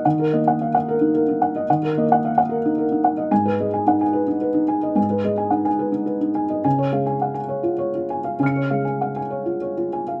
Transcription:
<<
  \new Staff \with { instrumentName = "Felt piano" } { \time 3/4 \key ees \minor \tempo 4 = 108 << { r2. | r2. | aes''8 r2 r8 | r2. |
aes''8 r2 r8 | <f''' des''''>2. | } \\ { <ees'' ges''>16 bes'16 ees''16 ges''16 f''16 ges''16 bes'16 ees'16 bes'16 ees'16 ges''16 ees''16 | ges''16 bes'16 ees''16 ges''16 f''16 ges''16 bes'16 ees'16 bes'16 ees'16 ges''16 ees''16 | r16 ces''16 ees''16 aes''16 ges''16 aes''16 ces''16 ees'16 ces''16 ees'16 aes''16 ees''16 | aes''16 ces''16 ees''16 aes''16 ges''16 aes''16 ces''16 ees'16 ces''16 ees'16 aes''16 ees''16 |
r16 des''16 f''16 aes''16 ges''16 aes''16 des''16 f'16 des''16 f'16 aes''16 f''16 | aes''16 des''16 f''16 aes''16 ges''16 aes''16 des''16 f'16 des''16 f'16 aes''16 f''16 | } >> }
  \new Staff \with { instrumentName = "Felt piano" } { \clef bass \time 3/4 \key ees \minor ees8 bes4 r4. | ees8 bes4 r4. | aes,8 aes8 ees'4 r4 | aes,8 aes8 ees'4 r4 |
des8 aes4 r4. | des8 aes4 r4. | }
>>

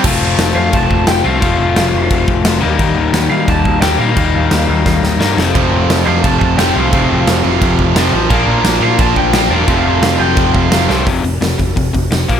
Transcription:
<<
  \new Staff \with { instrumentName = "Lead electric guitar" } { \time 4/4 \key f \mixolydian \tempo 4 = 174 r4. f''8 a''4 g''8 f''8~ | f''2~ f''8 r4. | r4. f''8 a''4 g''8 f''8~ | f''2~ f''8 r4. |
r4. f''8 a''8 a''8 g''8 f''8~ | f''2~ f''8 r4. | r4. f''8 a''8 g''4 f''8~ | f''8 f''8 f''8 g''4 f''4 r8 |
\key c \mixolydian r1 | }
  \new Staff \with { instrumentName = "Overdriven electric guitar" } { \clef bass \time 4/4 \key f \mixolydian <f a c' f'>2.~ <f a c' f'>8 <f a c' f'>8 | <f a c' f'>2.~ <f a c' f'>8 <ees g bes ees'>8~ | <ees g bes ees'>2. <ees g bes ees'>8 <ees g bes ees'>8~ | <ees g bes ees'>2. <ees g bes ees'>8 <f, c f a c'>8~ |
<f, c f a c'>2. <f, c f a c'>8 <f, c f a c'>8~ | <f, c f a c'>2. <f, c f a c'>8 r8 | <bes, f bes d'>2.~ <bes, f bes d'>8 <bes, f bes d'>8 | <f, c f a c'>2.~ <f, c f a c'>8 <f, c f a c'>8 |
\key c \mixolydian <f, c f>8 <f, c>8 <f, c>8 <f, c>8 <f, c>8 <f, c>8 <f, c>8 <bes, f bes>8 | }
  \new Staff \with { instrumentName = "Distorted electric guitar" } { \clef bass \time 4/4 \key f \mixolydian r1 | r1 | r1 | r1 |
<f, c f>4. <f, c f>4. <f, c f>4 | <f, c f>4. <f, c f>4. <f, c f>4 | <bes, f bes>4. <bes, f bes>4. <bes, f bes>4 | <f, c f>4. <f, c f>4. <f, c f>4 |
\key c \mixolydian r1 | }
  \new Staff \with { instrumentName = "Picked electric bass" } { \clef bass \time 4/4 \key f \mixolydian f,,8 f,,8 f,,8 f,8 f,,8 f,,8 f,,8 c,8 | f,,8 f,,8 f,,8 f,,8 f,,8 f,,8 f,,8 ees,8 | ees,8 ees,8 ees,8 ees8 ees,8 ees,8 ees,8 bes,8 | ees,8 ees,8 ees,8 ees,8 ees,8 ees,8 g,8 f,,8 |
f,,8 f,,8 f,,8 f,8 f,,8 f,,8 f,,8 c,8 | f,,8 f,,8 f,,8 f,,8 f,,8 f,,8 f,,8 a,,8 | bes,,8 bes,,8 bes,,8 bes,8 bes,,8 bes,,8 bes,,8 e,,8 | f,,8 f,,8 f,,8 f,,8 f,,8 f,,8 f,,8 c,8 |
\key c \mixolydian f,,8 f,,8 f,,8 f,,8 f,,8 f,,8 f,,8 bes,,8 | }
  \new DrumStaff \with { instrumentName = "Drums" } \drummode { \time 4/4 <cymc bd>4 <cymc sn>4 <cymc bd>8 bd8 <cymc sn>4 | <cymc bd>4 <cymc sn>4 <cymc bd>8 bd8 <cymc sn>4 | <cymc bd>4 <cymc sn>4 <cymc bd>8 bd8 <cymc sn>4 | <cymc bd>4 <cymc sn>4 <bd sn>8 sn8 sn8 sn8 |
<cymc bd>4 <cymc sn>4 <cymc bd>8 bd8 <cymc sn>4 | <cymc bd>4 <cymc sn>4 <cymc bd>8 bd8 <cymc sn>4 | <cymc bd>4 <cymc sn>4 <cymc bd>8 bd8 <cymc sn>4 | <cymc bd>4 <cymc sn>4 <cymc bd>8 bd8 <cymc sn>8 sn8 |
<hho bd>8 hho8 <hho sn>8 <hho bd>8 <hho bd>8 <hho bd>8 <hho sn>8 <hho bd>8 | }
>>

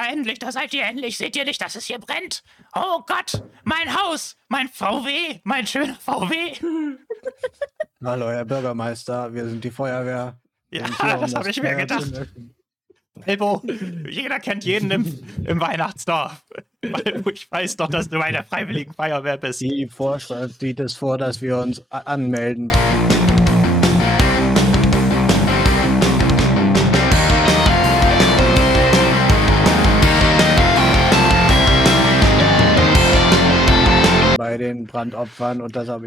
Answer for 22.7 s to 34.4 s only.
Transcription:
<<
  \new Staff \with { instrumentName = "Overdriven electric guitar" } { \time 4/4 \key c \mixolydian \tempo 4 = 165 r1 | r1 | r1 | r4 ees''8 f''4~ f''16 d''8. c''8~ |
c''4. r2 r8 | r4 ees''8 f''8 g''4 a''4 | e''2 r8 d''4 c''8~ | c''8 d''4 c''8 a'8 a'4 c''8 | }
  \new Staff \with { instrumentName = "Distorted electric guitar" } { \clef bass \time 4/4 \key c \mixolydian r1 | r1 | r1 | r1 |
r1 | <ees g bes ees'>4. <f a c' f'>4. <f a c' f'>4 | <c e g c' e'>4. <c e g c' e'>8 <aes, ees aes c' ees'>4. <aes, ees aes c' ees'>8 | <f, c f a c'>2.~ <f, c f a c'>8 <f, c f a c'>8 | }
  \new Staff \with { instrumentName = "Distorted electric guitar" } { \clef bass \time 4/4 \key c \mixolydian <bes, f bes>8 <bes, f>8 <bes, f>8 <bes, f>8 <bes, f>8 <bes, f>8 <bes, f>8 <bes, f bes>8 | <c g c'>8 <c g>8 <c g>8 <c g>8 <c g>8 <c g>8 <c g>8 <c g c'>8 | <c g c'>8 <c g>8 <c g>8 <c g>8 <c g>8 <c g>8 <c g>8 <c g c'>8 | <ees g bes ees'>8 <ees g bes ees'>8 <ees g bes ees'>8 <f a c' f'>8 <f a c' f'>8 <f a c' f'>8 <f a c' f'>8 <f a c' f'>8 |
<c g c' e'>8 <c g c' e'>8 <c g c' e'>8 <c g c' e'>8 <aes, ees aes c' ees'>8 <aes, ees aes c' ees'>8 <aes, ees aes c' ees'>8 <aes, ees aes c' ees'>8 | <ees g bes ees'>8 <ees g bes ees'>8 <ees g bes ees'>8 <f a c' f'>8 <f a c' f'>8 <f a c' f'>8 <f a c' f'>8 <f a c' f'>8 | <c g c' e'>8 <c g c' e'>8 <c g c' e'>8 <c g c' e'>8 <aes, ees aes c' ees'>8 <aes, ees aes c' ees'>8 <aes, ees aes c' ees'>8 <aes, ees aes c' ees'>8 | <f, c f a c'>4. <f, c f a c'>4. <f, c f a c'>4 | }
  \new Staff \with { instrumentName = "Distorted electric guitar" } { \clef bass \time 4/4 \key c \mixolydian <bes, f bes>8 <bes, f>8 <bes, f>8 <bes, f>8 <bes, f>8 <bes, f>8 <bes, f>8 <bes, f bes>8 | <c g c'>8 <c g>8 <c g>8 <c g>8 <c g>8 <c g>8 <c g>8 <c g c'>8 | <c g c'>8 <c g>8 <c g>8 <c g>8 <c g>8 <c g>8 <c g>8 <c g c'>8 | <ees bes ees'>8 <ees bes ees'>8 <ees bes ees'>8 <f, c f>8 <f, c f>8 <f, c f>8 <f, c f>8 <f, c f>8 |
<c g c'>8 <c g c'>8 <c g c'>8 <c g c'>8 <aes, ees aes>8 <aes, ees aes>8 <aes, ees aes>8 <aes, ees aes>8 | <ees bes ees'>8 <ees bes ees'>8 <ees bes ees'>8 <f, c f>8 <f, c f>8 <f, c f>8 <f, c f>8 <f, c f>8 | <c g c'>8 <c g c'>8 <c g c'>8 <c g c'>8 <aes, ees aes>8 <aes, ees aes>8 <aes, ees aes>8 <aes, ees aes>8 | <f, c f>2~ <f, c f>8 <f, c f>8 <f, c f>4 | }
  \new Staff \with { instrumentName = "Picked electric bass" } { \clef bass \time 4/4 \key c \mixolydian bes,,8 bes,,8 bes,,8 bes,,8 bes,,8 f,8 f,,8 bes,,8 | c,8 c,8 c,8 c,8 c,8 c,8 g,,8 g,,8 | c,8 c,8 c,8 c,8 c,8 g,8 g,,8 c,8 | ees,8 ees,8 ees,8 f,,8 c,8 f,,8 c,8 b,,8 |
c,8 c,8 c,8 c,8 aes,,8 aes,,8 ees,8 aes,,8 | ees,8 ees,8 ees,8 f,,8 c,8 f,,8 c,8 f,,8 | c,8 c,8 c,8 c,8 aes,,8 aes,,8 ees,8 ees,8 | f,,8 f,,8 f,,4 f,,8 f,,8 f,,4 | }
  \new DrumStaff \with { instrumentName = "Drums" } \drummode { \time 4/4 <hho bd>4 <hho sn>8 bd16 bd16 <hho bd>4 <hho sn>4 | <hho bd>4 <hho sn>8 bd16 bd16 <hho bd>4 <hho sn>4 | <hho bd>4 <hho sn>8 bd16 bd16 <bd sn>4 sn8 sn8 | <cymc bd>8 bd8 <hho sn>8 bd8 hho8 bd8 <hho sn>8 bd8 |
<hho bd>8 bd8 <hho sn>4 <hho bd>8 bd8 <hho sn>8 bd8 | <cymc bd>8 bd8 <hho sn>8 bd8 hho8 bd8 <hho sn>8 bd8 | <hho bd>8 bd8 <hho sn>4 <bd sn>8 tommh8 toml8 tomfh8 | <cymc bd>8 bd8 <cymc sn>4 <cymc bd>8 bd8 <cymc sn>4 | }
>>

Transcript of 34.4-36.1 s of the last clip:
bei den Brandopfern und das habe